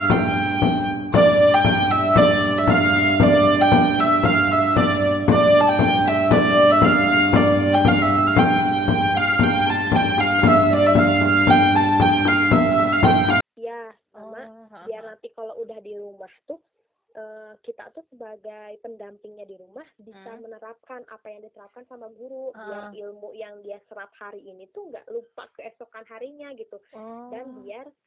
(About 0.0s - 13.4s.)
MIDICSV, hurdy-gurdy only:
0, 0, Header, 1, 2, 480
1, 0, Start_track
1, 0, Tempo, 517241
1, 97, Time_signature, 2, 2, 24, 8
1, 12441, End_track
2, 0, Start_track
2, 0, Title_t, "Hurdy-gurdy"
2, 0, Program_c, 0, 110
2, 0, Note_on_c, 0, 77, 72
2, 104, Note_off_c, 0, 77, 0
2, 104, Note_on_c, 0, 79, 79
2, 784, Note_off_c, 0, 79, 0
2, 1056, Note_on_c, 0, 74, 91
2, 1430, Note_off_c, 0, 74, 0
2, 1430, Note_on_c, 0, 79, 93
2, 1773, Note_on_c, 0, 76, 88
2, 1784, Note_off_c, 0, 79, 0
2, 2017, Note_off_c, 0, 76, 0
2, 2017, Note_on_c, 0, 74, 83
2, 2392, Note_off_c, 0, 74, 0
2, 2392, Note_on_c, 0, 76, 77
2, 2503, Note_off_c, 0, 76, 0
2, 2503, Note_on_c, 0, 77, 97
2, 2997, Note_off_c, 0, 77, 0
2, 2997, Note_on_c, 0, 74, 80
2, 3354, Note_off_c, 0, 74, 0
2, 3354, Note_on_c, 0, 79, 94
2, 3712, Note_off_c, 0, 79, 0
2, 3712, Note_on_c, 0, 76, 97
2, 3944, Note_off_c, 0, 76, 0
2, 3944, Note_on_c, 0, 77, 92
2, 4190, Note_off_c, 0, 77, 0
2, 4190, Note_on_c, 0, 76, 81
2, 4424, Note_off_c, 0, 76, 0
2, 4424, Note_on_c, 0, 74, 85
2, 4755, Note_off_c, 0, 74, 0
2, 4925, Note_on_c, 0, 74, 81
2, 5198, Note_off_c, 0, 74, 0
2, 5198, Note_on_c, 0, 81, 61
2, 5279, Note_off_c, 0, 81, 0
2, 5279, Note_on_c, 0, 79, 91
2, 5639, Note_off_c, 0, 79, 0
2, 5639, Note_on_c, 0, 76, 78
2, 5864, Note_on_c, 0, 74, 77
2, 5867, Note_off_c, 0, 76, 0
2, 6225, Note_off_c, 0, 74, 0
2, 6225, Note_on_c, 0, 76, 75
2, 6350, Note_off_c, 0, 76, 0
2, 6350, Note_on_c, 0, 77, 93
2, 6829, Note_off_c, 0, 77, 0
2, 6829, Note_on_c, 0, 74, 75
2, 7185, Note_off_c, 0, 74, 0
2, 7185, Note_on_c, 0, 79, 74
2, 7311, Note_off_c, 0, 79, 0
2, 7311, Note_on_c, 0, 77, 81
2, 7439, Note_off_c, 0, 77, 0
2, 7439, Note_on_c, 0, 76, 68
2, 7673, Note_off_c, 0, 76, 0
2, 7673, Note_on_c, 0, 77, 66
2, 7786, Note_off_c, 0, 77, 0
2, 7786, Note_on_c, 0, 79, 72
2, 8507, Note_off_c, 0, 79, 0
2, 8507, Note_on_c, 0, 77, 87
2, 8753, Note_off_c, 0, 77, 0
2, 8753, Note_on_c, 0, 79, 89
2, 9002, Note_off_c, 0, 79, 0
2, 9002, Note_on_c, 0, 81, 86
2, 9238, Note_off_c, 0, 81, 0
2, 9238, Note_on_c, 0, 79, 89
2, 9468, Note_off_c, 0, 79, 0
2, 9468, Note_on_c, 0, 77, 80
2, 9638, Note_off_c, 0, 77, 0
2, 9638, Note_on_c, 0, 77, 64
2, 9719, Note_off_c, 0, 77, 0
2, 9719, Note_on_c, 0, 76, 86
2, 9958, Note_off_c, 0, 76, 0
2, 9958, Note_on_c, 0, 74, 71
2, 10082, Note_off_c, 0, 74, 0
2, 10082, Note_on_c, 0, 76, 70
2, 10197, Note_off_c, 0, 76, 0
2, 10197, Note_on_c, 0, 77, 87
2, 10443, Note_off_c, 0, 77, 0
2, 10443, Note_on_c, 0, 77, 94
2, 10675, Note_off_c, 0, 77, 0
2, 10675, Note_on_c, 0, 79, 97
2, 10909, Note_off_c, 0, 79, 0
2, 10909, Note_on_c, 0, 81, 90
2, 11149, Note_off_c, 0, 81, 0
2, 11149, Note_on_c, 0, 79, 94
2, 11393, Note_off_c, 0, 79, 0
2, 11393, Note_on_c, 0, 77, 81
2, 11619, Note_on_c, 0, 76, 74
2, 11623, Note_off_c, 0, 77, 0
2, 11867, Note_off_c, 0, 76, 0
2, 11867, Note_on_c, 0, 76, 69
2, 11993, Note_off_c, 0, 76, 0
2, 11993, Note_on_c, 0, 77, 74
2, 12102, Note_off_c, 0, 77, 0
2, 12102, Note_on_c, 0, 79, 91
2, 12341, Note_off_c, 0, 79, 0
2, 12341, Note_on_c, 0, 77, 86
2, 12441, Note_off_c, 0, 77, 0
2, 12441, End_track
0, 0, End_of_file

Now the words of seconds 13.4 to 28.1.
ya sama Oh, biar nanti kalau udah di rumah tuh eh, kita tuh sebagai pendampingnya di rumah bisa Hmm. menerapkan apa yang diterapkan sama guru Ah. biar ilmu yang dia serap hari ini tuh nggak lupa keesokan harinya gitu Oh. dan biar